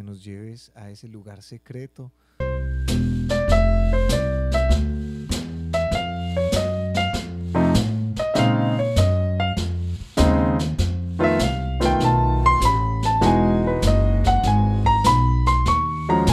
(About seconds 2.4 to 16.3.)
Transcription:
Already playing: upright bass C2, grand piano C5
2.87 upright bass E1, snare, hi-hat pedal
3.29 grand piano D5, snare
3.48 upright bass F1, brush sweep, snare
3.52 grand piano E5
3.93 grand piano C5
4.09 upright bass C2, grand piano D5, snare, hi-hat pedal
4.51 grand piano E5, snare
4.69 upright bass D2, brush sweep, snare
5.29 upright bass E2, snare, hi-hat pedal
5.73 grand piano E5, snare
5.91 upright bass F2, grand piano F5, brush sweep, snare
6.37 grand piano C#5
6.52 upright bass F#2, snare, hi-hat pedal
6.56 grand piano D#5
6.94 grand piano F5, snare
7.13 upright bass F2, brush sweep, snare
7.54 grand piano C3 F3 A3 D#4
7.74 upright bass A2, snare, hi-hat pedal
8.16 grand piano D#5, muted upright bass stroke, snare
8.34 upright bass A#2, grand piano C#3 G#3 C4 D#4 E5, brush sweep, snare
8.39 grand piano F5
8.79 grand piano C#5
8.96 upright bass F#2, grand piano D#5, snare, hi-hat pedal
9.40 grand piano F5
9.57 upright bass F2, brush sweep, snare
10.00 muted upright bass stroke
10.17 upright bass D#2, grand piano C#3 G#3 C4 D#4, snare, hi-hat pedal
10.59 snare
10.78 upright bass F2, brush sweep, snare
11.19 grand piano D#3 A3 B3 F4
11.24 grand piano E5
11.39 upright bass C2, snare, hi-hat pedal
11.43 grand piano F5
11.80 grand piano D#3 A3 B3 F4, snare
11.85 grand piano G5
12.00 upright bass B1, brush sweep, snare
12.04 grand piano A5
12.46 grand piano C6
12.60 upright bass A1, snare, hi-hat pedal
12.65 grand piano B5
13.03 grand piano A5, snare
13.21 upright bass E1, grand piano E3 G#3 D#4 F#4, brush sweep, snare
13.26 grand piano G#5
13.67 grand piano B4
13.82 upright bass F#1, snare, hi-hat pedal
13.87 grand piano D#5
14.24 grand piano F#5, kick, snare
14.43 upright bass G#1, brush sweep, snare
14.47 grand piano G#5
14.85 grand piano A#5, kick
15.04 upright bass B1, grand piano B5, snare, hi-hat pedal
15.46 grand piano C6, snare
15.66 upright bass D#2, grand piano C#6, brush sweep, snare
16.09 grand piano F3 G#3 C#4 F#4 A#5
16.27 upright bass A#2, snare, hi-hat pedal

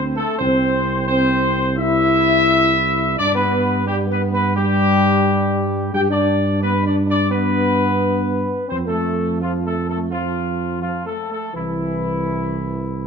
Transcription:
Already playing: tuba D2, trombone section C4, french horn section C4
0.15 trombone section A3, french horn section A3, trumpet section A4
0.39 tuba C2, trombone section C4, french horn section C4, trumpet section C5
1.08 trombone section C4, french horn section C4, trumpet section C5
1.78 french horn section E4, trombone section E4, trumpet section E5
3.16 tuba G2, french horn section D4, trombone section D4, trumpet section D5
3.34 french horn section B3, trombone section B3, trumpet section B4
3.86 french horn section G3, trombone section G3, trumpet section G4
4.07 french horn section B3, trombone section B3
4.12 trumpet section B4
4.32 trombone section B3, french horn section B3, trumpet section B4
4.56 trombone section G3, french horn section G3, trumpet section G4
5.93 tuba G2, french horn section G4, trombone section G4, trumpet section G5
6.10 french horn section D4, trombone section D4, trumpet section D5
6.62 french horn section B3, trombone section B3, trumpet section B4
6.83 french horn section D4, trumpet section D5
6.87 trombone section D4
7.06 french horn section D4, trombone section D4
7.11 trumpet section D5
7.30 trombone section B3, french horn section B3, trumpet section B4
8.68 tuba F2, trombone section C4, french horn section C4, trumpet section C5
8.87 french horn section A3, trombone section A3, trumpet section A4
9.41 trombone section F3, french horn section F3, trumpet section F4
9.65 trombone section A3, french horn section A3, trumpet section A4
9.88 trombone section A3, french horn section A3, trumpet section A4
10.10 trombone section F3, french horn section F3, trumpet section F4
10.80 trombone section F3, french horn section F3, trumpet section F4
11.05 french horn section A3, trombone section A3, trumpet section A4
11.30 french horn section A3, trombone section A3, trumpet section A4
11.53 tuba C2, trombone section E3, french horn section E3, trumpet section E4

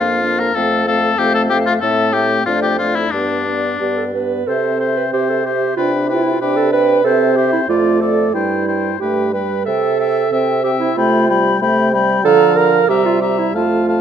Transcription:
Already playing: bassoon F2, french horn A#3, clarinet D4, oboe F4, flute F5
0.23 french horn A#3, clarinet D4, flute F5
0.39 oboe A#4
0.55 bassoon F2, french horn A3, clarinet C4, oboe A4, flute F5
0.86 french horn A3, clarinet C4, oboe A4, flute F5
1.18 bassoon F2, french horn A3, clarinet C4, oboe G4, flute F5
1.34 oboe A4
1.50 french horn A3, clarinet C4, oboe G4, flute F5
1.66 oboe F4
1.81 bassoon A2, french horn A3, clarinet C4, oboe A4, flute E5
2.13 french horn A3, clarinet C4, oboe G4, flute E5
2.46 bassoon F2, french horn A3, clarinet D4, oboe F4, flute D5
2.62 oboe G4
2.78 french horn A3, clarinet D4, oboe F4, flute D5
2.95 oboe E4
3.11 bassoon G2, french horn B3, oboe D4, clarinet D4, flute D5
3.47 french horn B3, clarinet D4, flute D5
3.80 bassoon G2, french horn B3, clarinet G4, flute D5
3.97 clarinet A4
4.13 french horn B3, clarinet B4, flute D5
4.47 bassoon C3, french horn C4, clarinet A4, oboe C5, flute E5
4.80 oboe C5, flute E5
4.97 clarinet B4
5.13 bassoon C3, clarinet G4, oboe C5, flute E5
5.30 clarinet A4
5.44 clarinet G4, oboe C5, flute E5
5.77 bassoon C3, french horn D4, clarinet F4, oboe B4, flute G5
6.05 clarinet G4, oboe B4
6.09 french horn E4, flute G5
6.14 clarinet F4
6.23 clarinet E4
6.31 clarinet F4
6.41 bassoon C3, french horn D4, clarinet G4, oboe B4, flute G5
6.57 clarinet A4
6.73 clarinet B4, oboe B4, flute G5
7.03 bassoon C3, french horn C4, clarinet A4, oboe C5, flute E5
7.36 clarinet G4, oboe C5, flute E5
7.53 clarinet E4
7.69 bassoon F2, french horn A3, clarinet F4, flute D5, oboe D5
8.01 clarinet A4, flute D5, oboe D5
8.34 bassoon G2, french horn G3, clarinet E4, oboe C5, flute G5
8.68 oboe C5, flute G5
8.99 bassoon G2, french horn A3, clarinet G4, oboe B4, flute G5
9.33 french horn G3, clarinet B4, oboe B4, flute G5
9.65 bassoon C3, clarinet A4, oboe E5, flute G5
9.99 oboe E5, flute G5
10.31 bassoon C3, french horn C4, oboe E5, flute G5
10.64 clarinet G4, oboe E5, flute G5
10.80 clarinet E4
10.96 bassoon C3, french horn A3, clarinet F4, oboe G5, flute B5
11.29 french horn G3, oboe G5, flute B5
11.61 bassoon C3, french horn A3, oboe G5, flute B5
11.93 french horn G3, oboe G5, flute B5
12.24 bassoon D3, french horn F3, clarinet A4, oboe F5, flute A#5
12.56 clarinet A#4, oboe F5, flute A#5
12.89 bassoon C3, french horn G3, clarinet G4, oboe E5, flute A#5
13.06 clarinet F4
13.21 clarinet G4, oboe E5, flute A#5
13.38 clarinet E4
13.54 bassoon F2, french horn A3, clarinet F4, oboe F5, flute A5
13.88 oboe F5, flute A5

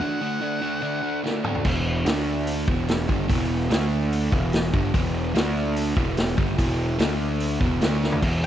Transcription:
Already playing: lead electric guitar F#5
0.01 overdriven electric guitar D3 A3 D4
0.21 overdriven electric guitar D3 A3 D4
0.42 overdriven electric guitar D3 A3 D4
0.62 overdriven electric guitar D3 A3 D4
0.82 overdriven electric guitar D3 A3 D4
1.03 overdriven electric guitar D3 A3 D4
1.24 overdriven electric guitar D3 A3 D4, snare
1.44 overdriven electric guitar D3 A3 D4, mid tom
1.55 floor tom
1.65 picked electric bass E1, overdriven electric guitar E2 B2 E3, kick, crash
2.06 picked electric bass D2, overdriven electric guitar D3 A3 D4, snare, open hi-hat
2.47 open hi-hat
2.67 picked electric bass E1, overdriven electric guitar E2 B2 E3, kick
2.88 snare, open hi-hat
3.08 picked electric bass G1, overdriven electric guitar G2 D3 G3, kick
3.29 picked electric bass E1, overdriven electric guitar E2 B2 E3, kick, open hi-hat
3.70 picked electric bass D2, overdriven electric guitar D3 A3 D4, snare, open hi-hat
4.12 open hi-hat
4.32 picked electric bass E1, overdriven electric guitar E2 B2 E3, kick
4.53 snare, open hi-hat
4.73 picked electric bass G1, overdriven electric guitar G2 D3 G3, kick
4.94 picked electric bass E1, overdriven electric guitar E2 B2 E3, kick, open hi-hat
5.35 picked electric bass D2, overdriven electric guitar D3 A3 D4, snare, open hi-hat
5.76 open hi-hat
5.96 picked electric bass E1, overdriven electric guitar E2 B2 E3, kick
6.17 snare, open hi-hat
6.37 picked electric bass G1, overdriven electric guitar G2 D3 G3, kick
6.58 picked electric bass E1, overdriven electric guitar E2 B2 E3, kick, open hi-hat
6.99 picked electric bass D2, overdriven electric guitar D3 A3 D4, snare, open hi-hat
7.40 open hi-hat
7.60 picked electric bass E1, overdriven electric guitar E2 B2 E3, kick
7.81 picked electric bass D2, overdriven electric guitar D3 A3 D4, snare, open hi-hat
8.03 snare
8.12 floor tom
8.22 overdriven electric guitar E2 B2, picked electric bass E2, kick, crash
8.43 open hi-hat

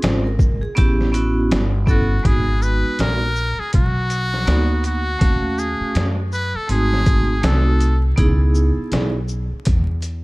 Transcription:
Already playing: vibraphone C4 C#4 F4
0.02 upright bass G#1, vibraphone C5, snare, closed hi-hat
0.24 vibraphone A#4
0.39 kick, shaker
0.62 vibraphone G#4, muted upright bass stroke
0.75 upright bass A1, vibraphone B3 C#4 E4 G4, kick, closed hi-hat
1.01 snare
1.12 vibraphone B3 C#4 E4 F#4, closed hi-hat, shaker
1.51 upright bass G1, snare, closed hi-hat
1.86 vibraphone B3 C#4 E4 A4, muted trumpet F#4, kick, shaker
2.23 upright bass G#1, vibraphone G#3 B3 D#4 F#4, muted trumpet G#4, kick, closed hi-hat
2.62 muted trumpet B4, shaker
2.85 muted upright bass stroke
2.99 upright bass A#1, muted trumpet A#4, snare, closed hi-hat
3.36 shaker
3.59 muted trumpet G#4, muted upright bass stroke
3.73 upright bass B1, muted trumpet F#4, kick, closed hi-hat
4.10 closed hi-hat, shaker
4.34 snare
4.45 upright bass D2, vibraphone A#3 B3 D#4 F#4, snare, closed hi-hat
4.84 muted trumpet F#4, closed hi-hat, shaker
5.19 upright bass D#2, vibraphone A3 C#4 F#4 F5, kick, closed hi-hat
5.58 muted trumpet G#4, shaker
5.80 muted upright bass stroke
5.95 upright bass F#2, snare, closed hi-hat
6.32 muted trumpet B4, shaker
6.54 muted trumpet A4, muted upright bass stroke
6.68 upright bass G#1, vibraphone A3 C4 D#4 F#4, muted trumpet G#4, closed hi-hat
6.93 snare
7.06 kick, closed hi-hat, shaker
7.42 upright bass C2, vibraphone A3 C4 D#4 F#4, muted trumpet A4, snare, closed hi-hat
7.81 closed hi-hat, shaker
8.16 upright bass C#2, vibraphone B3 D#4 E4 G#4, kick, closed hi-hat
8.55 shaker
8.77 muted upright bass stroke
8.92 upright bass B1, snare, closed hi-hat
9.28 shaker
9.51 muted upright bass stroke
9.65 upright bass E2, kick, closed hi-hat
10.02 closed hi-hat, shaker

